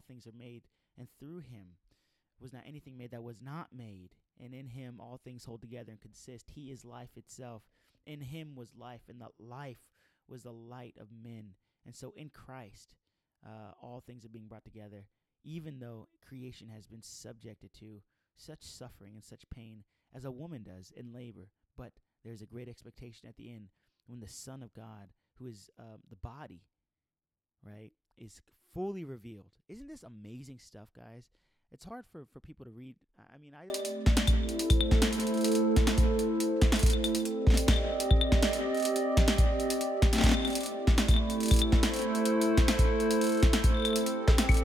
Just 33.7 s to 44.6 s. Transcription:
Already playing: C4 G4 D5
33.74 A3, closed hi-hat
33.85 closed hi-hat
33.99 E4
34.06 kick, snare
34.17 snare, closed hi-hat
34.27 A4, kick, closed hi-hat, claves
34.40 C5
34.49 closed hi-hat
34.59 closed hi-hat
34.70 kick, closed hi-hat, claves
34.81 claves
34.91 kick, snare
35.02 snare, closed hi-hat
35.13 closed hi-hat
35.20 closed hi-hat
35.27 closed hi-hat
35.34 closed hi-hat
35.37 closed hi-hat
35.41 closed hi-hat
35.44 closed hi-hat
35.48 closed hi-hat
35.52 closed hi-hat
35.55 closed hi-hat
35.76 kick, snare, closed hi-hat
35.87 snare, closed hi-hat
35.98 kick, closed hi-hat
36.19 closed hi-hat
36.40 closed hi-hat
36.62 kick, snare, closed hi-hat
36.72 snare, closed hi-hat
36.76 closed hi-hat
36.79 closed hi-hat
36.83 kick, closed hi-hat
36.86 closed hi-hat
36.90 closed hi-hat, claves
37.04 closed hi-hat, claves
37.15 C4, closed hi-hat
37.25 G4, closed hi-hat
37.32 D5
37.39 D#5
37.47 kick, snare
37.50 snare
37.54 snare, closed hi-hat
37.68 kick, snare, closed hi-hat, claves
37.71 claves
37.73 claves
37.76 claves
38.00 closed hi-hat
38.11 kick, claves
38.21 claves
38.32 kick, snare
38.43 snare, closed hi-hat
38.53 closed hi-hat
38.74 closed hi-hat
38.77 closed hi-hat
38.80 closed hi-hat
38.82 closed hi-hat
38.85 closed hi-hat
38.96 closed hi-hat
39.17 kick, snare, closed hi-hat
39.28 snare, closed hi-hat
39.38 kick, closed hi-hat
39.60 closed hi-hat
39.70 closed hi-hat
39.81 closed hi-hat
40.02 kick, snare, closed hi-hat
40.13 snare, closed hi-hat
40.15 snare
40.18 snare
40.21 kick, snare
40.24 snare, closed hi-hat
40.26 snare
40.29 snare
40.31 snare, claves
40.37 claves
40.40 claves
40.42 closed hi-hat, claves
40.45 closed hi-hat, claves
40.47 closed hi-hat, claves
40.50 closed hi-hat, claves
40.53 A3, closed hi-hat, claves
40.58 closed hi-hat
40.61 closed hi-hat
40.63 closed hi-hat
40.66 closed hi-hat
40.73 E4
40.87 kick, snare
40.98 snare, closed hi-hat
41.08 kick, closed hi-hat, claves
41.11 claves
41.14 claves
41.16 A4, claves
41.30 closed hi-hat
41.40 closed hi-hat
41.43 closed hi-hat
41.46 closed hi-hat
41.48 kick, closed hi-hat
41.51 C5, closed hi-hat, claves
41.54 closed hi-hat
41.56 closed hi-hat
41.59 closed hi-hat, claves
41.72 kick, snare
41.83 snare, closed hi-hat
41.94 closed hi-hat
41.96 closed hi-hat
41.99 closed hi-hat
42.02 closed hi-hat
42.15 closed hi-hat
42.25 closed hi-hat
42.41 closed hi-hat
42.57 kick, snare, closed hi-hat
42.68 snare, closed hi-hat
42.79 kick, closed hi-hat
43.00 closed hi-hat
43.11 closed hi-hat
43.21 closed hi-hat
43.24 closed hi-hat
43.27 closed hi-hat
43.29 closed hi-hat
43.32 closed hi-hat
43.35 closed hi-hat
43.37 closed hi-hat
43.40 kick, snare, closed hi-hat
43.43 closed hi-hat
43.53 snare, closed hi-hat
43.64 kick, closed hi-hat
43.74 claves
43.77 claves
43.80 claves
43.82 closed hi-hat, claves
43.85 claves
43.88 claves
43.90 claves
43.93 C4, closed hi-hat, claves
44.06 G4, closed hi-hat
44.28 kick, snare
44.38 snare, closed hi-hat
44.47 D5, kick, closed hi-hat, claves
44.52 closed hi-hat
44.54 closed hi-hat
44.57 closed hi-hat

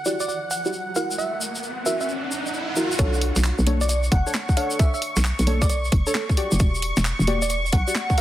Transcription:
Already playing: F#5, riser
0.05 E4 F#4 G4 D5, shaker
0.20 D5, shaker
0.28 D5, shaker
0.51 F#5, shaker
0.65 E4 F#4 G4 D5, shaker
0.73 shaker
0.95 E4 F#4 A#4 F#5, shaker
1.11 shaker
1.18 E5, shaker
1.41 shaker
1.55 shaker
1.63 shaker
1.86 E4 F#4 A#4 E5, shaker
2.01 E5, shaker
2.09 shaker
2.32 shaker
2.46 shaker
2.54 shaker
2.76 E4 F#4 A#4, shaker
2.91 shaker
2.99 B1 D4 A4 C#5 C#6, kick, closed hi-hat, shaker
3.13 shaker
3.21 open hi-hat
3.36 B1, snare, closed hi-hat, shaker
3.44 clap, closed hi-hat
3.58 B1, shaker
3.67 D4 A4 C#5, open hi-hat, high conga
3.81 D5, closed hi-hat, shaker
3.89 D5, closed hi-hat, shaker
4.03 shaker
4.12 F#1 F#5, kick, open hi-hat
4.26 D4 A4 C#5, shaker
4.34 clap, snare, closed hi-hat
4.49 kick, shaker
4.57 D4 A4 C#5 F#5, open hi-hat
4.70 shaker
4.79 E5, kick, closed hi-hat, shaker
4.94 E5, shaker
5.02 open hi-hat
5.16 B1, snare, closed hi-hat, shaker
5.24 clap, closed hi-hat, shaker
5.39 B1, open hi-hat, shaker
5.47 D4 A4 C#5, open hi-hat, high conga
5.61 D5, kick, closed hi-hat, shaker
5.70 D5, closed hi-hat, shaker
5.84 shaker
5.92 F#1, kick, open hi-hat
6.07 D4 A4 C#5, shaker
6.14 A4, clap, snare, closed hi-hat
6.29 kick, shaker
6.37 F#4 G4 D5, open hi-hat
6.52 F#1, shaker
6.59 E1, kick, closed hi-hat, shaker
6.75 shaker
6.82 open hi-hat
6.97 E1, snare, closed hi-hat, shaker
7.05 clap, closed hi-hat, shaker
7.19 E1, shaker
7.27 F#4 G4 D5, open hi-hat, high conga
7.42 D5, closed hi-hat, shaker
7.50 D5, closed hi-hat, shaker
7.66 shaker
7.73 B1 F#5, kick, open hi-hat
7.87 F#4 G4 D5, shaker
7.95 clap, snare, closed hi-hat, shaker
8.10 kick, shaker
8.18 F#4 A#4 E5, open hi-hat

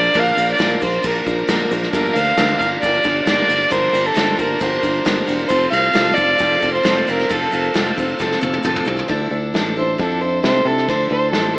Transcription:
Already playing: F3 A#3 D4 F4 A#4 D5
0.03 shaker
0.14 A#1 A#2 D3 F3 A#3 D4 A#4, kick, crash, shaker
0.19 F5
0.36 A#1 F3 A#3 D4 A#4, crash, shaker
0.48 shaker
0.52 D5
0.58 A#1 A#2 D3 F3 A#3 D4 A#4, snare, crash, shaker
0.70 shaker
0.80 A#1 F3 A#3 D4 A#4 C5, kick, crash, shaker
0.93 shaker
1.02 A#1 F3 A#3 D4 A#4, kick, crash, shaker
1.15 shaker
1.26 A#1 F3 A#3 D4 A#4, kick, crash, shaker
1.38 shaker
1.47 A#1 A#2 D3 F3 A#3 D4 A#4, snare, crash, shaker
1.60 shaker
1.71 A#1 F3 A#3 D4 A#4, crash, shaker
1.83 snare
1.92 G1 G2 D3 F3 A#3 D4 F4 G4 A#4, kick, crash, shaker
2.06 shaker
2.14 D2 D4 A#4 F5, crash, shaker
2.18 F3 A#3
2.27 shaker
2.37 D2 G2 D3 F3 A#3 D4 A#4, snare, crash, shaker
2.59 G1 F3 A#3 D4 A#4 F5, kick, crash, shaker
2.81 G1 F3 A#3 D4 D5, kick, crash, shaker
2.85 A#4
2.94 shaker
3.03 G1 F3 A#3 D4 A#4, kick, crash, shaker
3.16 shaker
3.25 G1 G2 D3 F3 A#3 D4 A#4 D5, snare, crash, shaker
3.48 G1 F3 A#3 D4 A#4, crash, shaker
3.61 shaker
3.69 G1 G2 D3 F3 A#3 D4 A#4 C5, kick, crash, shaker
3.83 shaker
3.93 G1 F3 A#3 D4 A#4, crash, shaker
4.05 A4, shaker
4.14 G1 G2 D3 F3 A#3 D4 A#4, snare, crash, shaker
4.36 G1 F3 A#3 D4 A#4, kick, crash, shaker
4.59 G1 F3 A#3 D4 A#4 C5, kick, crash, shaker
4.72 shaker
4.81 G1 F3 A#3 D4 A#4, kick, crash, shaker
4.95 shaker
5.05 G1 G2 D3 F3 A#3 D4 A#4, snare, crash, shaker
5.26 E1 F3 A#3 D4 A#4, crash, shaker
5.39 shaker
5.48 F1 F3 A3 C4 F4 A4 C5, kick, crash, shaker
5.60 shaker
5.70 C2 C4 F4 A4 F5, crash, shaker
5.83 shaker
5.93 C2 F3 C4 F4 A4, snare, crash, shaker
6.14 F1 C4 F4 A4 D5, kick, crash, shaker
6.38 F1 F3 C4 F4 A4, kick, crash, shaker
6.51 shaker
6.60 F1 C4 F4 A4, kick, crash, shaker
6.73 C5, shaker
6.83 F1 F3 C4 F4 A4, snare, crash, shaker
7.06 F1 C4 F4 A4, crash, shaker
7.11 A#4
7.19 snare, shaker
7.29 F1 F3 C4 F4 A4, kick, crash, shaker
7.42 shaker
7.52 F1 C4 F4 A4, crash, shaker
7.64 shaker
7.74 F1 F3 C4 F4 A4, snare, crash, shaker
7.87 shaker
7.96 F1 C4 F4 A4, kick, crash, shaker
8.08 shaker
8.19 F1 F3 C4 F4 A4, kick, snare, shaker
8.32 snare
8.41 F1 C4 F4 A4, high tom, shaker
8.53 high tom, shaker
8.63 F1 F3 C4 F4 A4, mid tom, shaker
8.75 mid tom, shaker
8.80 G3 A3
8.85 C2 B3 C4 F4 A4, floor tom, shaker
8.90 D4 E4
8.96 F4 G4, floor tom, shaker
9.02 A4 B4
9.08 D2 D3 F3 D4 E4 F4 A4 C5, kick, open hi-hat
9.30 D2 D4 E4 A4
9.54 A1 F3 D4 E4 A4, snare, open hi-hat
9.76 D4 E4 A4 C5
9.98 F2 D3 F3 D4 E4 A4, kick, open hi-hat
10.21 D4 E4 A4 C5
10.43 C3 F3 D4 E4 A4 C5, snare, open hi-hat
10.65 C3 E4 A4
10.69 D4
10.78 snare
10.88 D2 D3 F3 D4 E4 A4 C5, kick, open hi-hat
11.09 D2 D4 E4 A4 C5
11.31 A1 F3 D4 A4, snare, open hi-hat
11.35 E4 A4
11.54 A4 C5

